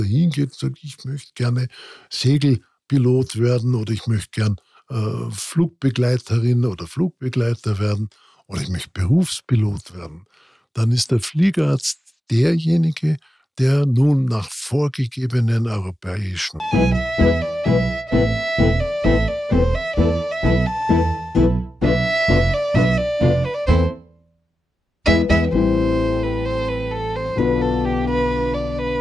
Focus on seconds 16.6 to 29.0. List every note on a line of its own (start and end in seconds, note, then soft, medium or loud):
16.60 16.73 A5 medium
16.71 16.93 B1 medium
16.71 16.81 B2 medium
16.71 16.82 E3 medium
16.71 16.82 G#3 medium
16.71 16.82 B3 medium
16.71 16.82 E4 medium
16.71 16.93 E4 medium
16.71 16.93 G#4 medium
16.71 16.93 B4 medium
16.71 16.94 G#5 medium
16.95 17.43 E5 medium
17.18 17.39 E2 loud
17.18 17.28 B2 medium
17.18 17.28 E3 medium
17.18 17.28 G#3 medium
17.18 17.28 B3 medium
17.18 17.28 E4 medium
17.18 17.39 E4 medium
17.18 17.39 G#4 medium
17.18 17.39 B4 medium
17.42 17.67 D5 medium
17.65 17.86 B1 medium
17.65 17.75 B2 medium
17.65 17.75 E3 medium
17.65 17.75 G#3 medium
17.65 17.75 B3 medium
17.65 17.85 E4 medium
17.65 17.75 E4 medium
17.65 17.85 G#4 medium
17.65 17.85 B4 medium
17.65 18.00 E5 medium
18.10 18.32 A1 medium
18.10 18.21 C3 medium
18.10 18.21 E3 medium
18.10 18.21 A3 medium
18.10 18.21 B3 medium
18.10 18.32 C4 medium
18.10 18.22 E4 medium
18.10 18.32 A4 medium
18.10 18.32 B4 medium
18.10 18.82 E5 medium
18.58 18.78 E1 medium
18.58 18.67 C3 medium
18.58 18.68 E3 medium
18.58 18.68 A3 medium
18.58 18.68 B3 medium
18.58 18.78 C4 medium
18.58 18.68 E4 medium
18.58 18.78 A4 medium
18.58 18.78 B4 medium
18.80 19.06 D5 medium
19.04 19.24 A1 medium
19.04 19.14 C3 medium
19.04 19.14 E3 medium
19.04 19.14 A3 medium
19.04 19.14 B3 medium
19.04 19.24 C4 medium
19.04 19.14 E4 medium
19.04 19.24 A4 medium
19.04 19.24 B4 medium
19.04 19.30 E5 medium
19.28 19.53 D5 medium
19.50 19.71 E1 medium
19.50 19.60 C3 medium
19.50 19.60 E3 medium
19.50 19.61 A3 medium
19.50 19.61 B3 medium
19.50 19.70 C4 medium
19.50 19.61 E4 medium
19.50 19.70 A4 medium
19.50 19.71 B4 medium
19.50 19.77 C5 medium
19.75 19.96 E5 medium
19.97 20.17 E2 medium
19.97 20.06 E3 medium
19.97 20.06 A3 medium
19.97 20.06 B3 medium
19.97 20.07 E4 medium
19.97 20.17 E4 medium
19.97 20.17 A4 medium
19.97 20.18 B4 medium
19.97 20.34 D5 medium
20.32 20.68 E5 medium
20.43 20.63 B1 medium
20.43 20.52 E3 medium
20.43 20.52 A3 medium
20.43 20.53 B3 medium
20.43 20.63 E4 medium
20.43 20.53 E4 medium
20.43 20.63 A4 medium
20.43 20.63 B4 medium
20.67 21.36 A5 medium
20.89 21.09 E2 loud
20.89 20.98 E3 medium
20.89 20.98 A3 medium
20.89 20.99 B3 medium
20.89 20.99 E4 loud
20.89 21.09 E4 medium
20.89 21.10 A4 medium
20.89 21.10 B4 medium
21.35 21.56 B1 medium
21.35 21.44 E3 medium
21.35 21.45 A3 medium
21.35 21.45 B3 medium
21.35 21.55 E4 medium
21.35 21.45 E4 medium
21.35 21.56 A4 medium
21.35 21.55 B4 medium
21.81 22.01 B1 medium
21.81 21.91 B2 medium
21.81 21.91 D3 medium
21.81 21.91 B3 medium
21.81 22.01 D4 medium
21.81 21.91 D4 medium
21.81 22.02 F4 medium
21.81 21.91 F4 medium
21.81 22.02 B4 medium
21.81 22.55 E5 loud
22.28 22.48 F1 medium
22.28 22.37 B2 medium
22.28 22.37 D3 medium
22.28 22.38 B3 medium
22.28 22.48 D4 medium
22.28 22.38 D4 medium
22.28 22.48 F4 medium
22.28 22.38 F4 medium
22.28 22.48 B4 medium
22.53 22.77 D5 loud
22.74 22.94 B1 loud
22.74 22.84 B2 medium
22.74 22.84 D3 medium
22.74 22.84 B3 loud
22.74 22.94 D4 medium
22.74 22.84 D4 medium
22.74 22.94 F4 medium
22.74 22.84 F4 medium
22.74 22.94 B4 medium
22.74 23.00 E5 loud
22.98 23.47 D5 medium
23.20 23.40 F1 medium
23.20 23.30 B2 medium
23.20 23.30 D3 medium
23.20 23.30 B3 medium
23.20 23.40 D4 medium
23.20 23.30 D4 medium
23.20 23.40 F4 medium
23.20 23.31 F4 medium
23.20 23.40 B4 medium
23.46 23.56 B4 medium
23.54 23.66 D5 medium
23.67 23.85 E2 medium
23.67 23.83 E3 medium
23.67 23.83 A3 medium
23.67 23.83 C4 medium
23.67 23.83 E4 medium
23.67 23.83 A4 medium
23.67 23.82 C5 medium
25.06 25.24 E2 medium
25.06 25.22 G#3 medium
25.06 25.22 B3 medium
25.06 25.22 E4 medium
25.06 25.22 G#4 medium
25.06 25.21 E5 medium
25.29 25.47 E2 medium
25.29 25.45 G#3 medium
25.29 25.44 B3 medium
25.29 25.45 B3 medium
25.29 25.44 E4 medium
25.29 25.45 E4 medium
25.29 25.44 G#4 medium
25.29 25.45 E5 medium
25.52 27.29 A1 medium
25.52 27.36 E3 medium
25.52 27.37 G3 medium
25.52 27.29 C4 soft
25.52 27.38 C4 medium
25.52 27.39 E4 medium
25.52 27.29 G4 soft
25.52 27.29 A4 medium
25.52 26.25 C5 medium
26.24 26.47 B4 medium
26.45 26.70 C5 medium
26.69 26.93 B4 medium
26.92 27.17 A4 medium
27.15 27.39 C5 medium
27.36 29.00 B1 medium
27.36 29.00 B2 medium
27.36 29.00 D3 medium
27.36 29.00 B3 medium
27.36 29.00 D4 medium
27.36 29.00 F4 soft
27.36 29.00 F4 medium
27.36 29.00 B4 medium
27.36 27.63 B4 medium
27.62 27.86 A4 medium
27.85 28.07 G4 medium
28.07 28.56 B4 loud
28.54 28.80 D5 medium
28.79 29.00 B4 medium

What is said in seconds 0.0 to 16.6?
hingeht und sagt, ich möchte gerne Segelpilot werden oder ich möchte gern äh, Flugbegleiterin oder Flugbegleiter werden oder ich möchte Berufspilot werden. Dann ist der Fliegerarzt derjenige, der nun nach vorgegebenen europäischen